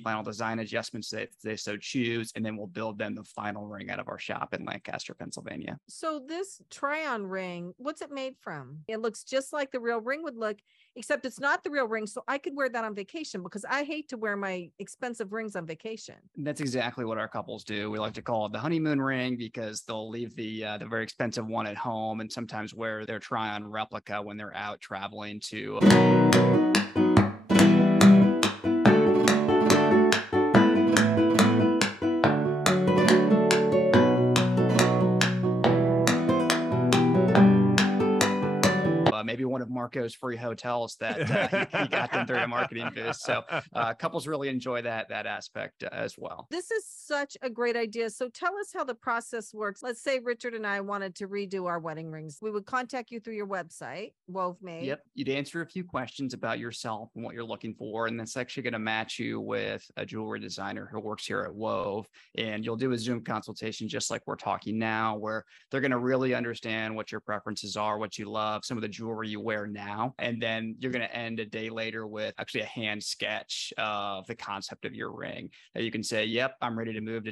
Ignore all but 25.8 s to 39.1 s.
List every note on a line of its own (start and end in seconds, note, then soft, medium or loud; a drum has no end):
25.81 25.84 D#3 medium
25.81 25.84 F#3 medium
25.81 25.85 F#3 medium
25.81 25.84 B3 soft
25.81 25.85 B3 medium
25.81 25.85 D#4 soft
25.81 25.85 D#4 medium
25.81 25.85 F#4 soft
25.81 25.85 B4 medium
25.85 25.89 D#3 medium
25.85 25.89 F#3 medium
25.85 25.89 B3 medium
25.85 25.90 B3 medium
25.85 25.89 D#4 medium
25.85 25.90 D#4 medium
25.85 25.90 F#4 medium
25.85 25.90 B4 medium
25.90 26.10 B2 medium
25.90 26.31 B2 medium
25.90 26.31 D#3 medium
25.90 26.11 F#3 medium
25.90 26.32 F#3 medium
25.90 26.11 B3 medium
25.90 26.32 B3 medium
25.90 26.11 D#4 medium
25.90 26.32 D#4 loud
25.90 26.10 F#4 medium
25.90 26.32 B4 medium
25.90 clap medium
26.11 26.32 B3 soft
26.11 26.32 D#4 soft
26.11 26.31 F#4 soft
26.32 26.53 B2 medium
26.32 26.53 D#3 medium
26.32 26.53 F#3 medium
26.32 26.53 B3 medium
26.32 26.53 D#4 medium
26.32 26.52 F#4 medium
26.32 26.52 B4 medium
26.32 clap medium
26.53 26.74 F#3 soft
26.53 26.74 B3 soft
26.53 26.74 D#4 soft
26.53 26.74 F#4 soft
26.53 26.74 B4 medium
26.74 muted nylon-string guitar stroke soft
26.74 clap medium
26.96 27.17 F#3 soft
26.96 27.17 B3 soft
26.96 27.16 D#4 soft
26.96 27.16 B4 medium
27.17 muted nylon-string guitar stroke medium
27.49 27.53 B2 soft
27.49 27.53 E3 soft
27.49 27.53 G3 medium
27.49 27.53 G3 soft
27.49 27.53 B3 medium
27.49 27.54 B3 soft
27.49 27.54 E4 medium
27.49 27.54 E4 soft
27.49 27.54 B4 soft
27.54 27.58 B2 soft
27.54 27.58 E3 medium
27.54 27.58 G3 medium
27.54 27.58 G3 soft
27.54 27.58 B3 medium
27.54 27.58 E4 medium
27.54 27.59 E4 medium
27.54 27.58 B4 medium
27.58 27.79 E2 medium
27.58 27.79 B2 medium
27.58 27.99 E3 medium
27.58 27.79 E3 medium
27.58 28.00 G3 medium
27.58 27.79 G3 medium
27.58 28.00 B3 medium
27.58 27.79 B3 medium
27.58 28.01 E4 medium
27.58 27.78 E4 medium
27.58 28.01 B4 loud
27.58 clap medium
27.80 28.00 E3 soft
27.80 28.01 G3 soft
27.80 28.01 B3 soft
27.80 28.00 E4 soft
28.00 28.21 E2 medium
28.00 28.21 B2 medium
28.00 28.21 E3 medium
28.00 28.22 E3 medium
28.00 28.21 G3 medium
28.00 28.22 G3 medium
28.00 28.22 B3 medium
28.00 28.21 B3 medium
28.00 28.21 E4 medium
28.00 28.20 E4 medium
28.00 28.20 B4 medium
28.00 clap medium
28.22 28.42 E3 soft
28.22 28.43 G3 soft
28.22 28.43 B3 soft
28.22 28.42 E4 soft
28.22 28.43 E4 soft
28.22 28.42 B4 medium
28.43 muted nylon-string guitar stroke medium
28.43 clap medium
28.64 28.85 B3 soft
28.64 28.85 E4 soft
28.64 28.84 B4 medium
28.85 29.05 D3 medium
28.85 29.06 A3 medium
28.85 29.06 D4 medium
28.85 29.06 F#4 medium
28.85 29.05 A4 medium
28.85 muted nylon-string guitar stroke medium
29.06 29.13 A3 soft
29.06 29.14 D4 soft
29.06 29.27 D4 soft
29.06 29.14 F#4 soft
29.06 29.27 F#4 soft
29.06 29.27 A4 soft
29.14 29.17 D3 soft
29.14 29.18 A3 soft
29.14 29.18 D4 soft
29.14 29.19 F#4 soft
29.18 29.22 D3 medium
29.18 29.22 A3 soft
29.18 29.23 D4 soft
29.18 29.23 F#4 medium
29.23 29.26 D3 medium
29.23 29.27 A3 medium
29.23 29.27 D4 medium
29.23 29.28 F#4 medium
29.27 29.48 D3 medium
29.27 29.48 A3 medium
29.27 29.48 D4 medium
29.27 29.47 F#4 medium
29.27 muted nylon-string guitar stroke medium
29.27 clap medium
29.48 29.60 A3 soft
29.48 29.60 D4 soft
29.48 29.69 D4 soft
29.48 29.61 F#4 soft
29.48 29.69 F#4 medium
29.48 29.69 A4 medium
29.60 29.64 D3 soft
29.60 29.64 A3 soft
29.60 29.65 D4 soft
29.60 29.65 F#4 soft
29.65 29.68 D3 medium
29.65 29.69 A3 medium
29.65 29.69 D4 medium
29.65 29.69 F#4 medium
29.69 29.90 D3 medium
29.69 29.90 A3 medium
29.69 29.90 D4 medium
29.69 29.89 F#4 medium
29.69 29.91 F#4 medium
29.69 29.90 A4 medium
29.69 clap medium
29.91 30.11 A3 soft
29.91 30.11 D4 soft
29.91 30.12 D4 soft
29.91 30.11 F#4 soft
29.91 30.12 F#4 soft
29.91 30.11 A4 medium
30.12 muted nylon-string guitar stroke soft
30.12 clap medium
30.33 30.54 D4 soft
30.33 30.54 F#4 medium
30.33 30.53 A4 soft
30.54 30.74 A3 medium
30.54 30.75 B3 medium
30.54 30.75 E4 medium
30.54 30.74 B4 medium
30.54 muted nylon-string guitar stroke medium
30.74 30.86 A3 soft
30.74 30.87 B3 soft
30.74 30.95 B3 soft
30.74 30.87 E4 soft
30.74 30.96 E4 soft
30.74 30.96 B4 medium
30.87 30.90 E3 soft
30.87 30.91 A3 soft
30.87 30.91 B3 soft
30.87 30.91 E4 soft
30.92 30.95 E3 soft
30.92 30.96 A3 medium
30.92 30.96 B3 medium
30.92 30.96 E4 medium
30.96 31.17 A2 medium
30.96 31.17 E3 medium
30.96 31.17 A3 medium
30.96 31.17 B3 medium
30.96 31.16 E4 medium
30.96 muted nylon-string guitar stroke medium
30.96 clap medium
31.17 31.29 A3 soft
31.17 31.29 B3 soft
31.17 31.38 B3 soft
31.17 31.30 E4 soft
31.17 31.38 E4 soft
31.17 31.38 B4 medium
31.30 31.33 E3 soft
31.30 31.33 A3 soft
31.30 31.34 B3 soft
31.30 31.34 E4 soft
31.34 31.38 E3 medium
31.34 31.38 A3 medium
31.34 31.38 B3 medium
31.34 31.39 E4 medium
31.38 31.59 A2 medium
31.38 31.59 E3 medium
31.38 31.59 A3 medium
31.38 31.59 B3 medium
31.38 31.60 B3 medium
31.38 31.59 E4 medium
31.38 31.58 B4 medium
31.38 clap medium
31.60 31.81 A3 soft
31.60 31.81 B3 soft
31.60 31.80 B3 soft
31.60 31.80 E4 soft
31.60 31.81 E4 soft
31.60 31.80 B4 soft
31.81 muted nylon-string guitar stroke soft
31.81 clap medium
32.02 32.24 B3 soft
32.02 32.23 E4 soft
32.02 32.23 B4 soft
32.24 32.44 D3 medium
32.24 33.91 D3 medium
32.24 32.44 A3 medium
32.24 32.45 D4 medium
32.24 32.44 F#4 medium
32.45 32.66 A3 soft
32.45 32.66 D4 soft
32.45 32.65 F#4 soft
32.66 34.35 F#3 medium
32.66 muted nylon-string guitar stroke medium
32.66 clap medium
32.87 32.94 A3 soft
32.87 32.95 D4 soft
32.87 32.95 F#4 soft
32.87 33.30 B4 medium
32.95 32.99 D3 soft
32.95 32.99 A3 soft
32.95 32.99 D4 soft
32.95 33.00 F#4 soft
32.95 33.94 D5 medium
33.00 33.03 D3 soft
33.00 33.03 A3 soft
33.00 33.04 D4 soft
33.00 33.04 F#4 medium
33.04 33.07 D3 medium
33.04 33.08 A3 medium
33.04 33.08 D4 medium
33.04 33.09 F#4 medium
33.08 33.29 D3 medium
33.08 33.29 A3 medium
33.08 33.30 D4 medium
33.08 33.92 F#4 soft
33.08 33.29 F#4 medium
33.08 clap medium
33.30 33.91 A3 medium
33.30 33.50 A3 soft
33.30 33.51 D4 soft
33.30 33.50 F#4 soft
33.30 33.72 A4 soft
33.51 muted nylon-string guitar stroke soft
33.51 clap medium
33.72 33.94 A3 soft
33.72 33.94 D4 soft
33.72 33.93 F#4 soft
33.72 33.94 C#5 medium
33.93 35.62 B2 medium
33.93 34.14 B2 medium
33.93 34.15 F#3 medium
33.93 34.15 B3 medium
33.93 34.15 D#4 medium
33.93 34.14 F#4 medium
33.93 34.68 B4 medium
34.15 34.36 B3 soft
34.15 34.36 D#4 soft
34.15 34.36 F#4 soft
34.36 34.99 F#3 medium
34.36 muted nylon-string guitar stroke soft
34.36 clap medium
34.57 34.69 B3 soft
34.57 34.69 D#4 soft
34.57 34.69 F#4 soft
34.57 35.11 A4 medium
34.69 34.73 F#3 soft
34.69 34.73 B3 soft
34.69 34.74 D#4 soft
34.69 34.74 F#4 soft
34.69 35.65 B4 medium
34.74 34.77 F#3 medium
34.74 34.78 B3 medium
34.74 34.78 D#4 medium
34.74 34.78 F#4 medium
34.78 34.99 B2 medium
34.78 34.99 F#3 medium
34.78 35.00 B3 medium
34.78 35.00 D#4 medium
34.78 34.99 F#4 medium
34.78 clap medium
35.00 35.62 F#3 medium
35.00 35.21 B3 soft
35.00 35.21 D#4 soft
35.00 35.21 F#4 soft
35.21 muted nylon-string guitar stroke soft
35.21 clap medium
35.43 35.65 B3 soft
35.43 35.64 D#4 soft
35.43 35.64 F#4 soft
35.64 36.06 E2 medium
35.64 36.06 B2 medium
35.64 36.92 E3 medium
35.64 36.06 E3 medium
35.64 36.07 G3 medium
35.64 36.07 B3 medium
35.64 36.07 E4 medium
36.07 36.28 E3 soft
36.07 36.28 G3 soft
36.07 37.14 B3 medium
36.07 36.27 B3 soft
36.07 36.27 E4 soft
36.07 clap medium
36.28 36.71 E3 soft
36.28 36.71 G3 soft
36.28 36.70 B3 soft
36.28 36.69 E4 soft
36.28 36.40 C5 medium
36.40 37.36 B4 medium
36.50 clap medium
36.71 37.33 B2 medium
36.71 36.92 E3 soft
36.71 36.92 G3 soft
36.71 36.92 B3 soft
36.71 36.92 E4 soft
36.92 37.15 E3 soft
36.92 37.28 G4 medium
36.92 muted nylon-string guitar stroke medium
36.92 clap medium
37.14 37.36 E3 soft
37.14 37.36 F#3 medium
37.14 37.35 G3 soft
37.14 37.35 B3 soft
37.14 37.34 E4 soft
37.28 37.35 A4 medium
37.35 37.77 G2 medium
37.35 37.77 B2 medium
37.35 37.76 D3 medium
37.35 37.77 G3 medium
37.35 38.84 G3 medium
37.35 37.78 B3 medium
37.35 38.00 G4 medium
37.35 37.78 G4 medium
37.77 37.98 D3 soft
37.77 37.99 G3 soft
37.77 38.63 B3 medium
37.77 37.99 B3 soft
37.77 37.98 G4 soft
37.77 clap medium
37.99 38.43 D3 soft
37.99 38.42 G3 soft
37.99 38.42 B3 soft
37.99 38.41 G4 soft
37.99 38.21 A4 medium
38.21 39.07 B4 medium
38.21 clap medium
38.42 39.04 D3 medium
38.42 38.63 D3 soft
38.42 38.63 G3 soft
38.42 38.63 B3 soft
38.42 38.63 G4 soft
38.63 38.85 F#3 medium
38.63 39.07 D5 medium
38.63 muted nylon-string guitar stroke soft
38.63 clap medium
38.84 39.05 D3 soft
38.84 39.06 E3 medium
38.84 39.06 G3 soft
38.84 39.06 B3 soft
38.84 39.05 G4 soft
39.06 39.11 D3 medium
39.06 39.11 A3 medium
39.06 39.11 D4 medium
39.06 39.11 F#4 soft
39.06 39.11 F#4 medium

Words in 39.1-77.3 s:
uh, maybe one of Marco's free hotels that uh, he, he, got them through a marketing boost. So uh, couples really enjoy that that aspect uh, as well. This is such a great idea. So tell us how the process works. Let's say Richard and I wanted to redo our wedding rings. We would contact you through your website, Wove Made. Yep. You'd answer a few questions about yourself and what you're looking for. And that's actually going to match you with a jewelry designer who works here at Wove. And you'll do a Zoom consultation just like we're talking now, where they're going to really understand what your preferences are, what you love, some of the jewelry you wear now. And then you're going to end a day later with actually a hand sketch of the concept of your ring that you can say, Yep, I'm ready to move to